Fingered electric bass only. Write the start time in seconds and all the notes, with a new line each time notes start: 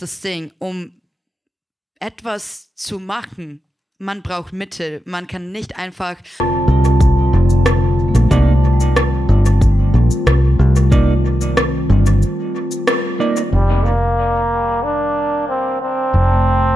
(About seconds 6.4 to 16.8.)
Already playing: F1
6.68 C2
7.33 F1
8.15 A#1
8.31 C2
9.29 G1
9.94 A#1
10.26 C2
10.59 C2
11.90 G1
13.53 F1
16.14 F1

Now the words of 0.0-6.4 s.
das Ding, um etwas zu machen, man braucht Mittel. Man kann nicht einfach